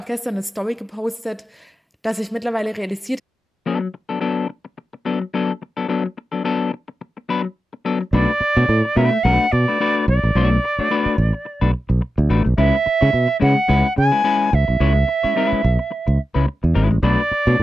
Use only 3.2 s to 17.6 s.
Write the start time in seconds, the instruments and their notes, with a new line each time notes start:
3.66 clean electric guitar F#3 B3 D4 A4
3.81 muted clean electric guitar stroke
3.94 muted clean electric guitar stroke
4.09 clean electric guitar F#3 B3 D4 A4
4.20 clean electric guitar F#3 B3 D4 A4
4.49 muted clean electric guitar stroke
4.65 muted clean electric guitar stroke
4.78 muted clean electric guitar stroke
4.93 muted clean electric guitar stroke
5.05 clean electric guitar F#3 B3 D4 A4
5.21 muted clean electric guitar stroke
5.34 clean electric guitar F#3 B3 D4 A4
5.62 muted clean electric guitar stroke
5.77 clean electric guitar F#3 B3 D4 A4
5.88 clean electric guitar F#3 B3 D4 A4
6.06 muted clean electric guitar stroke
6.17 muted clean electric guitar stroke
6.32 clean electric guitar F#3 B3 D4 A4
6.44 clean electric guitar F#3 B3 D4 A4
6.73 muted clean electric guitar stroke
6.88 muted clean electric guitar stroke
7.01 muted clean electric guitar stroke
7.17 muted clean electric guitar stroke
7.29 clean electric guitar F#3 B3 D4 B4
7.44 muted clean electric guitar stroke
7.73 muted clean electric guitar stroke
7.85 clean electric guitar F#3 B3 D4 A4
8.01 muted clean electric guitar stroke
8.12 fingered electric bass B1, clean electric guitar A3 D4 F#4 B4, flute D5
8.40 muted clean electric guitar stroke, muted fingered electric bass stroke
8.56 fingered electric bass B2, clean electric guitar A3 D4 F#4 C#5
8.68 fingered electric bass A2, muted clean electric guitar stroke
8.85 muted clean electric guitar stroke
8.96 fingered electric bass B2, clean electric guitar A3 D4 F#4 B4, flute E5
9.12 muted clean electric guitar stroke
9.23 fingered electric bass B1, clean electric guitar A3 D4 F#4 B4, flute F#5
9.51 fingered electric bass B2, flute D5, muted clean electric guitar stroke
9.68 clean electric guitar A3 D4 F#4 B4
9.80 clean electric guitar A3 D4 F#4 B4
10.08 fingered electric bass B1, flute D5, muted clean electric guitar stroke
10.23 fingered electric bass A1, muted clean electric guitar stroke
10.35 fingered electric bass B1, clean electric guitar A3 D4 F#4 C#5
10.52 muted clean electric guitar stroke
10.64 muted clean electric guitar stroke
10.78 clean electric guitar A3 D4 F#4 C#5, muted fingered electric bass stroke
10.90 clean electric guitar A3 D4 F#4 B4
11.06 muted fingered electric bass stroke
11.18 fingered electric bass A1, muted clean electric guitar stroke
11.33 muted clean electric guitar stroke
11.45 muted clean electric guitar stroke
11.61 fingered electric bass B1, clean electric guitar A3 D4 F#4 B4
11.89 fingered electric bass B1, muted clean electric guitar stroke
12.01 muted clean electric guitar stroke
12.18 fingered electric bass D2, muted clean electric guitar stroke
12.30 fingered electric bass A1, clean electric guitar A3 D4 F#4 B4
12.45 fingered electric bass B1, muted clean electric guitar stroke
12.57 fingered electric bass C#2, clean electric guitar G#3 C#4 E4 B4, flute E5
12.86 muted clean electric guitar stroke, muted fingered electric bass stroke
13.01 fingered electric bass C#3, clean electric guitar G#3 C#4 E4 C#5
13.13 fingered electric bass B2, muted clean electric guitar stroke
13.28 muted clean electric guitar stroke
13.40 fingered electric bass C#3, clean electric guitar G#3 C#4 E4 B4, flute F#5
13.56 muted clean electric guitar stroke
13.68 fingered electric bass C#2, clean electric guitar G#3 C#4 E4 B4
13.96 fingered electric bass C#3, flute G#5, muted clean electric guitar stroke
14.12 clean electric guitar G#3 C#4 E4 B4
14.24 clean electric guitar G#3 C#4 E4 B4
14.53 fingered electric bass C#2, flute E5
14.68 fingered electric bass B1, muted clean electric guitar stroke
14.80 fingered electric bass C#2, clean electric guitar G#3 C#4 E4 C#5
14.95 muted clean electric guitar stroke
15.08 muted clean electric guitar stroke
15.23 clean electric guitar G#3 C#4 E4 C#5, muted fingered electric bass stroke
15.36 clean electric guitar G3 C4 D#4 A#4
15.47 clean electric guitar G#3 C#4 E4 B4
15.52 muted fingered electric bass stroke
15.64 fingered electric bass B1
15.79 muted clean electric guitar stroke
15.91 muted clean electric guitar stroke
16.07 fingered electric bass C#2, muted clean electric guitar stroke
16.34 fingered electric bass C#2, clean electric guitar G#3 C#4 E4 B4
16.63 fingered electric bass E2, muted clean electric guitar stroke
16.74 fingered electric bass G#1, clean electric guitar G#3 C#4 E4 B4
16.91 fingered electric bass A1, muted clean electric guitar stroke
17.03 fingered electric bass B1, clean electric guitar A3 D4 F#4 B4, flute D5
17.31 muted fingered electric bass stroke, muted clean electric guitar stroke
17.47 fingered electric bass B2, clean electric guitar A3 D4 F#4 C#5
17.59 fingered electric bass A2, muted clean electric guitar stroke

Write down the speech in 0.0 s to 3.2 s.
auch gestern eine Story gepostet, dass ich mittlerweile realisiert